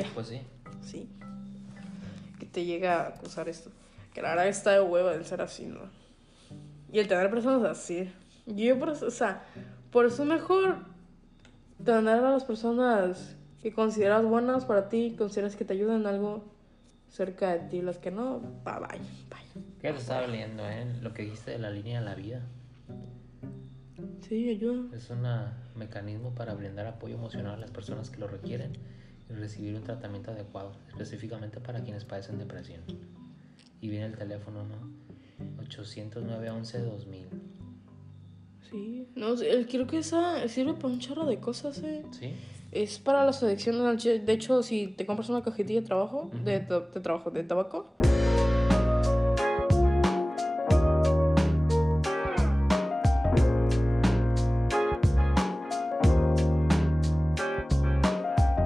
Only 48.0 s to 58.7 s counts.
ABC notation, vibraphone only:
X:1
M:4/4
L:1/16
Q:"Swing 16ths" 1/4=90
K:Bbdor
V:1 name="Vibraphone"
z [Bb] [dd']2 [ee']2 [dd']4 [Ff]3 z3 | [ee']2 [dd']2 z2 [Bb] z8 z | z16 | z16 |]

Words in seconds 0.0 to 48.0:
Sí, pues sí. Sí. Te llega a causar esto. Que la verdad está de hueva el ser así, ¿no? Y el tener personas así. Yo, por eso, o sea, por eso es mejor tener a las personas que consideras buenas para ti, consideras que te ayudan en algo cerca de ti, las que no, pa, vaya, vaya. ¿Qué te estaba leyendo, eh? Lo que dijiste de la línea de la vida. Sí, ayuda. Es un mecanismo para brindar apoyo emocional a las personas que lo requieren y recibir un tratamiento adecuado, específicamente para quienes padecen depresión. Y viene el teléfono, ¿no? 809 11 2000. Sí, no, creo que esa sirve para un chorro de cosas, ¿eh? ¿Sí? Es para las adicciones. De hecho, si te compras una cajetilla de trabajo, de, ta- de trabajo, de tabaco,